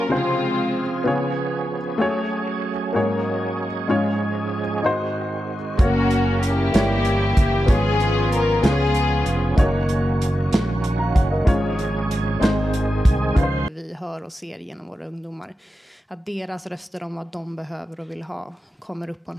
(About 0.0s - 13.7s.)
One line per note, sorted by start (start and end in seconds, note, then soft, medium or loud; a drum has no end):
0.00 0.13 F#3 medium
0.00 0.14 G#3 soft
0.00 0.11 A#3 medium
0.00 0.13 A#3 medium
0.00 0.09 F4 medium
0.00 0.13 F#4 medium
0.00 0.11 G#4 medium
0.00 0.14 F5 medium
0.09 0.81 C3 medium
0.09 1.01 C#3 medium
0.09 1.06 F3 medium
0.09 1.05 C4 medium
0.09 0.81 F4 medium
0.09 1.06 F4 medium
0.09 0.18 F#4 medium
0.09 0.82 G#4 medium
0.09 0.83 C5 medium
0.14 1.03 G#3 soft
0.14 1.03 C4 soft
0.14 0.83 F4 medium
0.14 1.05 G#4 medium
1.04 1.97 C#3 medium
1.04 1.12 D#3 soft
1.04 1.76 B3 medium
1.04 2.00 B3 medium
1.04 1.99 C#4 medium
1.04 1.77 F4 medium
1.04 1.99 G#4 medium
1.04 1.77 G#4 medium
1.04 1.78 C#5 medium
1.13 2.04 F3 medium
1.98 2.95 F#3 medium
1.98 2.70 A3 medium
1.98 2.95 A3 medium
1.98 2.95 C#4 medium
1.98 2.71 F#4 medium
1.98 2.72 G#4 medium
1.98 2.94 G#4 medium
1.98 2.72 C#5 medium
2.93 3.85 G#2 medium
2.93 3.90 F#3 medium
2.93 3.65 A#3 medium
2.93 3.90 A#3 medium
2.93 3.89 C#4 medium
2.93 3.66 F#4 medium
2.93 3.66 G#4 medium
2.93 3.89 G#4 medium
2.93 3.67 C#5 medium
3.88 4.80 G#2 medium
3.88 4.85 G#2 medium
3.88 4.84 F3 medium
3.88 4.60 G#3 medium
3.88 4.84 G#3 medium
3.88 4.60 C#4 medium
3.88 4.85 C#4 medium
3.88 4.61 F4 medium
3.88 4.85 G#4 medium
3.88 4.61 C#5 medium
4.82 5.75 G#2 medium
4.82 5.79 D#3 medium
4.82 5.55 G#3 medium
4.82 5.79 G#3 medium
4.82 4.91 B3 soft
4.82 5.55 D#4 medium
4.82 5.79 F#4 medium
4.82 5.56 F#4 medium
4.82 5.56 C5 medium
4.91 5.82 C4 medium
5.78 6.70 F#1 medium
5.78 6.73 C#3 medium
5.78 5.85 A3 soft
5.78 6.73 A#3 medium
5.78 6.43 A#3 medium
5.78 6.73 C#4 medium
5.78 6.51 F#4 medium
5.78 6.73 A#4 medium
5.78 6.51 C#5 medium
5.78 6.50 F5 medium
5.78 kick medium
5.78 closed hi-hat medium
5.82 6.53 A#3 medium
5.82 6.71 C#4 medium
5.82 6.40 F#4 medium
6.11 closed hi-hat medium
6.43 7.66 A#3 soft
6.43 7.66 E4 medium
6.43 7.70 G4 medium
6.43 closed hi-hat medium
6.72 7.33 G1 medium
6.72 7.68 E3 medium
6.72 7.64 G3 medium
6.72 7.44 A#3 medium
6.72 7.69 A#3 soft
6.72 7.67 C#4 soft
6.72 7.45 E4 medium
6.72 6.81 F#4 soft
6.72 7.45 G4 medium
6.72 7.46 C#5 medium
6.72 snare medium
6.72 closed hi-hat medium
6.80 7.72 G4 medium
7.05 closed hi-hat medium
7.37 7.68 F#1 medium
7.37 kick medium
7.37 closed hi-hat medium
7.66 8.59 G#1 medium
7.66 8.59 G#2 medium
7.66 8.63 F3 medium
7.66 8.38 B3 medium
7.66 8.62 B3 medium
7.66 8.62 C#4 medium
7.66 8.39 F4 medium
7.66 8.40 G#4 medium
7.66 8.62 G#4 medium
7.66 8.40 C#5 medium
7.66 kick medium
7.66 closed hi-hat medium
7.71 8.60 B3 medium
7.71 8.60 F4 medium
7.71 8.33 G#4 medium
8.00 closed hi-hat soft
8.32 8.63 A#4 medium
8.32 closed hi-hat medium
8.62 9.22 C#2 medium
8.62 9.54 C#3 medium
8.62 8.70 E3 soft
8.62 9.34 B3 medium
8.62 9.58 B3 soft
8.62 9.58 C#4 soft
8.62 9.34 F4 medium
8.62 9.58 G#4 medium
8.62 9.34 G#4 medium
8.62 8.71 C5 medium
8.62 snare medium
8.62 closed hi-hat medium
8.66 9.61 F3 medium
8.66 9.55 B3 medium
8.66 9.56 F4 medium
8.66 9.36 G#4 medium
8.72 9.39 C#5 medium
8.94 closed hi-hat medium
9.26 9.55 F1 medium
9.26 closed hi-hat medium
9.56 10.49 F#1 medium
9.56 11.44 D#3 medium
9.56 9.65 G#3 medium
9.56 9.64 A3 medium
9.56 11.44 C#4 medium
9.56 10.28 D#4 medium
9.56 10.29 F#4 medium
9.56 11.44 F#4 medium
9.56 10.29 C#5 medium
9.56 kick loud
9.56 closed hi-hat medium
9.62 10.31 A#3 medium
9.62 11.47 A#3 medium
9.89 closed hi-hat soft
10.22 closed hi-hat medium
10.53 11.12 A#1 medium
10.53 snare loud
10.53 closed hi-hat medium
10.84 closed hi-hat medium
10.99 11.15 F5 soft
10.99 11.14 A#5 medium
11.15 11.45 F#1 medium
11.15 11.31 C#5 soft
11.15 11.30 F#5 medium
11.15 kick medium
11.15 closed hi-hat medium
11.31 11.62 A#4 soft
11.31 11.61 D#5 soft
11.45 12.38 G#1 loud
11.45 12.37 G#2 medium
11.45 12.42 F3 medium
11.45 12.17 G#3 medium
11.45 12.40 G#3 medium
11.45 12.18 C#4 medium
11.45 12.42 C#4 medium
11.45 12.18 F4 medium
11.45 11.54 F#4 medium
11.45 12.19 C#5 medium
11.45 kick medium
11.45 closed hi-hat medium
11.54 12.45 G#4 medium
11.79 closed hi-hat soft
12.11 closed hi-hat medium
12.40 13.01 G#1 medium
12.40 13.32 G#2 medium
12.40 13.36 D#3 medium
12.40 13.12 G#3 medium
12.40 13.36 G#3 medium
12.40 13.12 C4 medium
12.40 13.36 C4 medium
12.40 13.13 D#4 medium
12.40 12.48 G4 medium
12.40 13.14 C5 medium
12.40 closed hi-hat medium
12.44 13.39 G#4 medium
12.44 snare loud
12.74 closed hi-hat medium
13.05 13.34 C2 medium
13.05 kick medium
13.05 closed hi-hat medium
13.33 13.68 C#2 medium
13.33 13.68 C#3 medium
13.33 13.68 G#3 medium
13.33 13.68 C#4 medium
13.33 13.68 F4 medium
13.33 13.43 B4 medium
13.33 13.68 G#5 medium
13.33 13.68 C6 medium
13.33 kick medium
13.33 closed hi-hat medium
13.37 13.68 D#3 soft
13.37 13.68 F3 soft
13.37 13.68 C5 medium
13.37 13.68 F5 medium
13.43 13.68 C5 medium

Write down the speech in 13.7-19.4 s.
vi hör och ser genom våra ungdomar att deras röster om vad de behöver och vill ha kommer upp på en